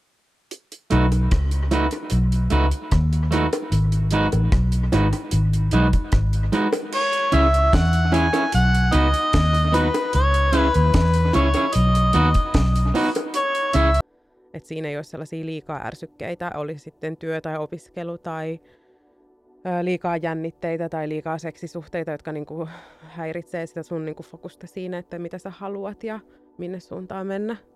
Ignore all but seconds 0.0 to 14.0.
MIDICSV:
0, 0, Header, 1, 6, 480
1, 0, Start_track
1, 0, Tempo, 801068
1, 309, Time_signature, 4, 2, 24, 8
1, 8393, End_track
2, 0, Start_track
2, 0, Title_t, "Harmonica"
2, 0, Program_c, 0, 22
2, 4163, Note_on_c, 0, 73, 111
2, 4401, Note_on_c, 0, 76, 98
2, 4410, Note_off_c, 0, 73, 0
2, 4640, Note_on_c, 0, 78, 123
2, 4649, Note_off_c, 0, 76, 0
2, 4877, Note_on_c, 0, 80, 107
2, 4886, Note_off_c, 0, 78, 0
2, 5114, Note_off_c, 0, 80, 0
2, 5121, Note_on_c, 0, 78, 123
2, 5359, Note_on_c, 0, 75, 122
2, 5368, Note_off_c, 0, 78, 0
2, 5841, Note_on_c, 0, 71, 91
2, 5850, Note_off_c, 0, 75, 0
2, 6076, Note_off_c, 0, 71, 0
2, 6081, Note_on_c, 0, 73, 116
2, 6339, Note_off_c, 0, 73, 0
2, 6339, Note_on_c, 0, 71, 116
2, 6445, Note_off_c, 0, 71, 0
2, 6445, Note_on_c, 0, 71, 92
2, 6796, Note_off_c, 0, 71, 0
2, 6801, Note_on_c, 0, 73, 84
2, 7034, Note_on_c, 0, 75, 89
2, 7043, Note_off_c, 0, 73, 0
2, 7754, Note_off_c, 0, 75, 0
2, 8006, Note_on_c, 0, 73, 113
2, 8243, Note_on_c, 0, 76, 96
2, 8252, Note_off_c, 0, 73, 0
2, 8393, Note_off_c, 0, 76, 0
2, 8393, End_track
3, 0, Start_track
3, 0, Title_t, "Clean electric guitar"
3, 0, Program_c, 1, 27
3, 541, Note_on_c, 1, 57, 76
3, 547, Note_on_c, 1, 63, 80
3, 549, Note_on_c, 1, 66, 83
3, 553, Note_on_c, 1, 71, 86
3, 627, Note_off_c, 1, 57, 0
3, 629, Note_off_c, 1, 63, 0
3, 631, Note_off_c, 1, 66, 0
3, 632, Note_off_c, 1, 71, 0
3, 1026, Note_on_c, 1, 57, 81
3, 1030, Note_on_c, 1, 63, 76
3, 1034, Note_on_c, 1, 66, 80
3, 1038, Note_on_c, 1, 71, 98
3, 1109, Note_off_c, 1, 57, 0
3, 1111, Note_off_c, 1, 63, 0
3, 1113, Note_off_c, 1, 66, 0
3, 1115, Note_off_c, 1, 71, 0
3, 1501, Note_on_c, 1, 57, 83
3, 1507, Note_on_c, 1, 63, 80
3, 1509, Note_on_c, 1, 66, 93
3, 1514, Note_on_c, 1, 71, 105
3, 1586, Note_off_c, 1, 57, 0
3, 1590, Note_off_c, 1, 63, 0
3, 1591, Note_off_c, 1, 66, 0
3, 1593, Note_off_c, 1, 71, 0
3, 1982, Note_on_c, 1, 57, 84
3, 1989, Note_on_c, 1, 63, 75
3, 1991, Note_on_c, 1, 66, 93
3, 1996, Note_on_c, 1, 71, 85
3, 2067, Note_off_c, 1, 57, 0
3, 2070, Note_off_c, 1, 63, 0
3, 2072, Note_off_c, 1, 66, 0
3, 2074, Note_off_c, 1, 71, 0
3, 2470, Note_on_c, 1, 56, 81
3, 2474, Note_on_c, 1, 63, 89
3, 2479, Note_on_c, 1, 66, 86
3, 2479, Note_on_c, 1, 71, 96
3, 2551, Note_off_c, 1, 56, 0
3, 2553, Note_off_c, 1, 63, 0
3, 2556, Note_off_c, 1, 66, 0
3, 2556, Note_off_c, 1, 71, 0
3, 2952, Note_on_c, 1, 56, 74
3, 2956, Note_on_c, 1, 63, 75
3, 2957, Note_on_c, 1, 66, 76
3, 2961, Note_on_c, 1, 71, 83
3, 3032, Note_off_c, 1, 56, 0
3, 3034, Note_off_c, 1, 63, 0
3, 3035, Note_off_c, 1, 66, 0
3, 3037, Note_off_c, 1, 71, 0
3, 3432, Note_on_c, 1, 56, 85
3, 3432, Note_on_c, 1, 63, 82
3, 3440, Note_on_c, 1, 66, 81
3, 3440, Note_on_c, 1, 71, 81
3, 3512, Note_off_c, 1, 63, 0
3, 3513, Note_off_c, 1, 56, 0
3, 3516, Note_off_c, 1, 66, 0
3, 3516, Note_off_c, 1, 71, 0
3, 3909, Note_on_c, 1, 56, 85
3, 3912, Note_on_c, 1, 63, 75
3, 3919, Note_on_c, 1, 66, 95
3, 3921, Note_on_c, 1, 71, 87
3, 3991, Note_off_c, 1, 56, 0
3, 3993, Note_off_c, 1, 63, 0
3, 3996, Note_off_c, 1, 66, 0
3, 3997, Note_off_c, 1, 71, 0
3, 4386, Note_on_c, 1, 61, 86
3, 4390, Note_on_c, 1, 64, 93
3, 4396, Note_on_c, 1, 68, 85
3, 4397, Note_on_c, 1, 73, 90
3, 4470, Note_off_c, 1, 61, 0
3, 4472, Note_off_c, 1, 64, 0
3, 4475, Note_off_c, 1, 68, 0
3, 4475, Note_off_c, 1, 73, 0
3, 4864, Note_on_c, 1, 61, 73
3, 4868, Note_on_c, 1, 64, 79
3, 4874, Note_on_c, 1, 68, 87
3, 4876, Note_on_c, 1, 73, 90
3, 4949, Note_off_c, 1, 61, 0
3, 4951, Note_off_c, 1, 64, 0
3, 4954, Note_off_c, 1, 68, 0
3, 4955, Note_off_c, 1, 73, 0
3, 4990, Note_on_c, 1, 73, 74
3, 4995, Note_on_c, 1, 68, 67
3, 4997, Note_on_c, 1, 64, 61
3, 5001, Note_on_c, 1, 61, 52
3, 5052, Note_off_c, 1, 73, 0
3, 5054, Note_off_c, 1, 68, 0
3, 5055, Note_off_c, 1, 64, 0
3, 5057, Note_off_c, 1, 61, 0
3, 5343, Note_on_c, 1, 59, 70
3, 5347, Note_on_c, 1, 63, 87
3, 5352, Note_on_c, 1, 66, 86
3, 5356, Note_on_c, 1, 71, 92
3, 5429, Note_off_c, 1, 59, 0
3, 5431, Note_off_c, 1, 63, 0
3, 5433, Note_off_c, 1, 66, 0
3, 5435, Note_off_c, 1, 71, 0
3, 5826, Note_on_c, 1, 59, 82
3, 5831, Note_on_c, 1, 63, 82
3, 5835, Note_on_c, 1, 66, 92
3, 5840, Note_on_c, 1, 71, 83
3, 5910, Note_off_c, 1, 59, 0
3, 5913, Note_off_c, 1, 63, 0
3, 5915, Note_off_c, 1, 66, 0
3, 5917, Note_off_c, 1, 71, 0
3, 6306, Note_on_c, 1, 61, 95
3, 6310, Note_on_c, 1, 64, 89
3, 6313, Note_on_c, 1, 68, 104
3, 6318, Note_on_c, 1, 73, 86
3, 6390, Note_off_c, 1, 61, 0
3, 6392, Note_off_c, 1, 64, 0
3, 6394, Note_off_c, 1, 68, 0
3, 6396, Note_off_c, 1, 73, 0
3, 6793, Note_on_c, 1, 61, 76
3, 6798, Note_on_c, 1, 68, 86
3, 6799, Note_on_c, 1, 64, 73
3, 6805, Note_on_c, 1, 73, 95
3, 6874, Note_off_c, 1, 61, 0
3, 6876, Note_off_c, 1, 68, 0
3, 6877, Note_off_c, 1, 64, 0
3, 6880, Note_off_c, 1, 73, 0
3, 6921, Note_on_c, 1, 73, 73
3, 6927, Note_on_c, 1, 68, 76
3, 6928, Note_on_c, 1, 64, 66
3, 6933, Note_on_c, 1, 61, 58
3, 6978, Note_off_c, 1, 73, 0
3, 6981, Note_off_c, 1, 68, 0
3, 6982, Note_off_c, 1, 64, 0
3, 6984, Note_off_c, 1, 61, 0
3, 7274, Note_on_c, 1, 59, 94
3, 7277, Note_on_c, 1, 63, 98
3, 7278, Note_on_c, 1, 66, 103
3, 7285, Note_on_c, 1, 71, 107
3, 7354, Note_off_c, 1, 59, 0
3, 7356, Note_off_c, 1, 63, 0
3, 7356, Note_off_c, 1, 66, 0
3, 7360, Note_off_c, 1, 71, 0
3, 7754, Note_on_c, 1, 59, 79
3, 7760, Note_on_c, 1, 63, 92
3, 7764, Note_on_c, 1, 66, 103
3, 7768, Note_on_c, 1, 71, 88
3, 7835, Note_off_c, 1, 59, 0
3, 7838, Note_off_c, 1, 63, 0
3, 7840, Note_off_c, 1, 66, 0
3, 7842, Note_off_c, 1, 71, 0
3, 8234, Note_on_c, 1, 61, 83
3, 8242, Note_on_c, 1, 64, 99
3, 8244, Note_on_c, 1, 68, 85
3, 8247, Note_on_c, 1, 73, 103
3, 8315, Note_off_c, 1, 61, 0
3, 8319, Note_off_c, 1, 64, 0
3, 8320, Note_off_c, 1, 68, 0
3, 8321, Note_off_c, 1, 73, 0
3, 8393, End_track
4, 0, Start_track
4, 0, Title_t, "Fingered electric bass"
4, 0, Program_c, 2, 33
4, 552, Note_on_c, 2, 35, 103
4, 766, Note_off_c, 2, 35, 0
4, 792, Note_on_c, 2, 37, 94
4, 1118, Note_off_c, 2, 37, 0
4, 1269, Note_on_c, 2, 35, 90
4, 1485, Note_off_c, 2, 35, 0
4, 1513, Note_on_c, 2, 37, 92
4, 1623, Note_off_c, 2, 37, 0
4, 1751, Note_on_c, 2, 39, 84
4, 2077, Note_off_c, 2, 39, 0
4, 2228, Note_on_c, 2, 32, 95
4, 2556, Note_off_c, 2, 32, 0
4, 2595, Note_on_c, 2, 33, 74
4, 2698, Note_off_c, 2, 33, 0
4, 2712, Note_on_c, 2, 35, 82
4, 2927, Note_off_c, 2, 35, 0
4, 2953, Note_on_c, 2, 32, 81
4, 3063, Note_off_c, 2, 32, 0
4, 3192, Note_on_c, 2, 32, 96
4, 3406, Note_off_c, 2, 32, 0
4, 3431, Note_on_c, 2, 35, 92
4, 3542, Note_off_c, 2, 35, 0
4, 3673, Note_on_c, 2, 32, 88
4, 3887, Note_off_c, 2, 32, 0
4, 4395, Note_on_c, 2, 37, 110
4, 4608, Note_off_c, 2, 37, 0
4, 4637, Note_on_c, 2, 40, 92
4, 4962, Note_off_c, 2, 40, 0
4, 5119, Note_on_c, 2, 35, 103
4, 5331, Note_off_c, 2, 35, 0
4, 5360, Note_on_c, 2, 37, 100
4, 5468, Note_off_c, 2, 37, 0
4, 5597, Note_on_c, 2, 39, 91
4, 5922, Note_off_c, 2, 39, 0
4, 6080, Note_on_c, 2, 37, 104
4, 6403, Note_off_c, 2, 37, 0
4, 6445, Note_on_c, 2, 39, 85
4, 6545, Note_off_c, 2, 39, 0
4, 6559, Note_on_c, 2, 40, 101
4, 6771, Note_off_c, 2, 40, 0
4, 6803, Note_on_c, 2, 37, 92
4, 6910, Note_off_c, 2, 37, 0
4, 7044, Note_on_c, 2, 35, 97
4, 7254, Note_off_c, 2, 35, 0
4, 7280, Note_on_c, 2, 39, 95
4, 7388, Note_off_c, 2, 39, 0
4, 7519, Note_on_c, 2, 35, 112
4, 7732, Note_off_c, 2, 35, 0
4, 8239, Note_on_c, 2, 37, 95
4, 8393, Note_off_c, 2, 37, 0
4, 8393, End_track
5, 0, Start_track
5, 0, Title_t, "Muted clean electric guitar strokes"
5, 3560, Note_on_c, 9, 29, 30
5, 3620, Note_off_c, 9, 29, 0
5, 5711, Note_on_c, 9, 29, 43
5, 5771, Note_off_c, 9, 29, 0
5, 8393, End_track
6, 0, Start_track
6, 0, Title_t, "Drums"
6, 307, Note_on_c, 9, 42, 80
6, 367, Note_off_c, 9, 42, 0
6, 431, Note_on_c, 9, 42, 48
6, 490, Note_off_c, 9, 42, 0
6, 543, Note_on_c, 9, 42, 71
6, 603, Note_off_c, 9, 42, 0
6, 669, Note_on_c, 9, 42, 53
6, 670, Note_on_c, 9, 60, 54
6, 729, Note_off_c, 9, 42, 0
6, 730, Note_off_c, 9, 60, 0
6, 787, Note_on_c, 9, 42, 90
6, 789, Note_on_c, 9, 36, 123
6, 792, Note_on_c, 9, 37, 127
6, 847, Note_off_c, 9, 42, 0
6, 849, Note_off_c, 9, 36, 0
6, 851, Note_off_c, 9, 37, 0
6, 907, Note_on_c, 9, 42, 54
6, 967, Note_off_c, 9, 42, 0
6, 1025, Note_on_c, 9, 61, 69
6, 1027, Note_on_c, 9, 42, 78
6, 1085, Note_off_c, 9, 61, 0
6, 1087, Note_off_c, 9, 42, 0
6, 1144, Note_on_c, 9, 42, 61
6, 1154, Note_on_c, 9, 60, 62
6, 1204, Note_off_c, 9, 42, 0
6, 1214, Note_off_c, 9, 60, 0
6, 1257, Note_on_c, 9, 42, 103
6, 1317, Note_off_c, 9, 42, 0
6, 1391, Note_on_c, 9, 42, 51
6, 1451, Note_off_c, 9, 42, 0
6, 1499, Note_on_c, 9, 42, 82
6, 1559, Note_off_c, 9, 42, 0
6, 1626, Note_on_c, 9, 42, 58
6, 1686, Note_off_c, 9, 42, 0
6, 1746, Note_on_c, 9, 42, 82
6, 1750, Note_on_c, 9, 36, 92
6, 1752, Note_on_c, 9, 37, 97
6, 1806, Note_off_c, 9, 42, 0
6, 1809, Note_off_c, 9, 36, 0
6, 1812, Note_off_c, 9, 37, 0
6, 1873, Note_on_c, 9, 42, 53
6, 1933, Note_off_c, 9, 42, 0
6, 1989, Note_on_c, 9, 42, 79
6, 1990, Note_on_c, 9, 61, 61
6, 2049, Note_off_c, 9, 42, 0
6, 2050, Note_off_c, 9, 61, 0
6, 2113, Note_on_c, 9, 42, 61
6, 2115, Note_on_c, 9, 60, 79
6, 2173, Note_off_c, 9, 42, 0
6, 2175, Note_off_c, 9, 60, 0
6, 2229, Note_on_c, 9, 42, 82
6, 2289, Note_off_c, 9, 42, 0
6, 2349, Note_on_c, 9, 42, 47
6, 2409, Note_off_c, 9, 42, 0
6, 2460, Note_on_c, 9, 42, 80
6, 2520, Note_off_c, 9, 42, 0
6, 2590, Note_on_c, 9, 42, 49
6, 2592, Note_on_c, 9, 60, 54
6, 2650, Note_off_c, 9, 42, 0
6, 2652, Note_off_c, 9, 60, 0
6, 2709, Note_on_c, 9, 42, 85
6, 2710, Note_on_c, 9, 36, 122
6, 2714, Note_on_c, 9, 37, 114
6, 2769, Note_off_c, 9, 42, 0
6, 2770, Note_off_c, 9, 36, 0
6, 2774, Note_off_c, 9, 37, 0
6, 2828, Note_on_c, 9, 42, 55
6, 2888, Note_off_c, 9, 42, 0
6, 2949, Note_on_c, 9, 61, 76
6, 2952, Note_on_c, 9, 42, 79
6, 3009, Note_off_c, 9, 61, 0
6, 3012, Note_off_c, 9, 42, 0
6, 3072, Note_on_c, 9, 42, 56
6, 3073, Note_on_c, 9, 60, 63
6, 3132, Note_off_c, 9, 42, 0
6, 3133, Note_off_c, 9, 60, 0
6, 3184, Note_on_c, 9, 42, 107
6, 3244, Note_off_c, 9, 42, 0
6, 3316, Note_on_c, 9, 42, 54
6, 3376, Note_off_c, 9, 42, 0
6, 3423, Note_on_c, 9, 42, 77
6, 3483, Note_off_c, 9, 42, 0
6, 3554, Note_on_c, 9, 42, 58
6, 3556, Note_on_c, 9, 36, 68
6, 3614, Note_off_c, 9, 42, 0
6, 3616, Note_off_c, 9, 36, 0
6, 3666, Note_on_c, 9, 42, 76
6, 3671, Note_on_c, 9, 36, 95
6, 3671, Note_on_c, 9, 37, 100
6, 3726, Note_off_c, 9, 42, 0
6, 3731, Note_off_c, 9, 36, 0
6, 3731, Note_off_c, 9, 37, 0
6, 3793, Note_on_c, 9, 42, 49
6, 3853, Note_off_c, 9, 42, 0
6, 3909, Note_on_c, 9, 61, 55
6, 3911, Note_on_c, 9, 42, 71
6, 3969, Note_off_c, 9, 61, 0
6, 3971, Note_off_c, 9, 42, 0
6, 4030, Note_on_c, 9, 60, 83
6, 4035, Note_on_c, 9, 42, 64
6, 4090, Note_off_c, 9, 60, 0
6, 4095, Note_off_c, 9, 42, 0
6, 4149, Note_on_c, 9, 49, 92
6, 4209, Note_off_c, 9, 49, 0
6, 4272, Note_on_c, 9, 42, 55
6, 4331, Note_off_c, 9, 42, 0
6, 4387, Note_on_c, 9, 42, 80
6, 4447, Note_off_c, 9, 42, 0
6, 4519, Note_on_c, 9, 42, 53
6, 4578, Note_off_c, 9, 42, 0
6, 4633, Note_on_c, 9, 36, 125
6, 4634, Note_on_c, 9, 42, 89
6, 4639, Note_on_c, 9, 38, 127
6, 4693, Note_off_c, 9, 36, 0
6, 4694, Note_off_c, 9, 42, 0
6, 4699, Note_off_c, 9, 38, 0
6, 4751, Note_on_c, 9, 42, 56
6, 4811, Note_off_c, 9, 42, 0
6, 4867, Note_on_c, 9, 61, 82
6, 4877, Note_on_c, 9, 42, 92
6, 4927, Note_off_c, 9, 61, 0
6, 4937, Note_off_c, 9, 42, 0
6, 4993, Note_on_c, 9, 60, 65
6, 4996, Note_on_c, 9, 42, 57
6, 5053, Note_off_c, 9, 60, 0
6, 5056, Note_off_c, 9, 42, 0
6, 5107, Note_on_c, 9, 42, 110
6, 5167, Note_off_c, 9, 42, 0
6, 5240, Note_on_c, 9, 42, 54
6, 5300, Note_off_c, 9, 42, 0
6, 5348, Note_on_c, 9, 42, 82
6, 5408, Note_off_c, 9, 42, 0
6, 5475, Note_on_c, 9, 42, 63
6, 5535, Note_off_c, 9, 42, 0
6, 5592, Note_on_c, 9, 42, 98
6, 5596, Note_on_c, 9, 36, 104
6, 5597, Note_on_c, 9, 38, 109
6, 5652, Note_off_c, 9, 42, 0
6, 5656, Note_off_c, 9, 36, 0
6, 5657, Note_off_c, 9, 38, 0
6, 5719, Note_on_c, 9, 42, 60
6, 5779, Note_off_c, 9, 42, 0
6, 5832, Note_on_c, 9, 61, 65
6, 5837, Note_on_c, 9, 42, 68
6, 5892, Note_off_c, 9, 61, 0
6, 5897, Note_off_c, 9, 42, 0
6, 5958, Note_on_c, 9, 60, 85
6, 5959, Note_on_c, 9, 42, 57
6, 6018, Note_off_c, 9, 60, 0
6, 6019, Note_off_c, 9, 42, 0
6, 6070, Note_on_c, 9, 42, 84
6, 6130, Note_off_c, 9, 42, 0
6, 6196, Note_on_c, 9, 42, 54
6, 6256, Note_off_c, 9, 42, 0
6, 6308, Note_on_c, 9, 42, 80
6, 6368, Note_off_c, 9, 42, 0
6, 6438, Note_on_c, 9, 42, 50
6, 6498, Note_off_c, 9, 42, 0
6, 6554, Note_on_c, 9, 42, 88
6, 6556, Note_on_c, 9, 36, 109
6, 6558, Note_on_c, 9, 38, 127
6, 6614, Note_off_c, 9, 42, 0
6, 6616, Note_off_c, 9, 36, 0
6, 6618, Note_off_c, 9, 38, 0
6, 6672, Note_on_c, 9, 42, 59
6, 6732, Note_off_c, 9, 42, 0
6, 6791, Note_on_c, 9, 61, 81
6, 6795, Note_on_c, 9, 42, 83
6, 6850, Note_off_c, 9, 61, 0
6, 6855, Note_off_c, 9, 42, 0
6, 6913, Note_on_c, 9, 42, 64
6, 6917, Note_on_c, 9, 60, 63
6, 6973, Note_off_c, 9, 42, 0
6, 6977, Note_off_c, 9, 60, 0
6, 7026, Note_on_c, 9, 42, 117
6, 7086, Note_off_c, 9, 42, 0
6, 7161, Note_on_c, 9, 42, 61
6, 7221, Note_off_c, 9, 42, 0
6, 7269, Note_on_c, 9, 42, 86
6, 7329, Note_off_c, 9, 42, 0
6, 7396, Note_on_c, 9, 42, 63
6, 7401, Note_on_c, 9, 36, 72
6, 7456, Note_off_c, 9, 42, 0
6, 7461, Note_off_c, 9, 36, 0
6, 7514, Note_on_c, 9, 42, 79
6, 7517, Note_on_c, 9, 36, 93
6, 7519, Note_on_c, 9, 38, 109
6, 7574, Note_off_c, 9, 42, 0
6, 7577, Note_off_c, 9, 36, 0
6, 7579, Note_off_c, 9, 38, 0
6, 7643, Note_on_c, 9, 42, 62
6, 7703, Note_off_c, 9, 42, 0
6, 7759, Note_on_c, 9, 46, 55
6, 7759, Note_on_c, 9, 61, 65
6, 7819, Note_off_c, 9, 46, 0
6, 7819, Note_off_c, 9, 61, 0
6, 7880, Note_on_c, 9, 42, 62
6, 7886, Note_on_c, 9, 60, 76
6, 7940, Note_off_c, 9, 42, 0
6, 7946, Note_off_c, 9, 60, 0
6, 7992, Note_on_c, 9, 42, 96
6, 8052, Note_off_c, 9, 42, 0
6, 8118, Note_on_c, 9, 42, 51
6, 8178, Note_off_c, 9, 42, 0
6, 8230, Note_on_c, 9, 42, 82
6, 8289, Note_off_c, 9, 42, 0
6, 8355, Note_on_c, 9, 42, 53
6, 8393, Note_off_c, 9, 42, 0
6, 8393, End_track
0, 0, End_of_file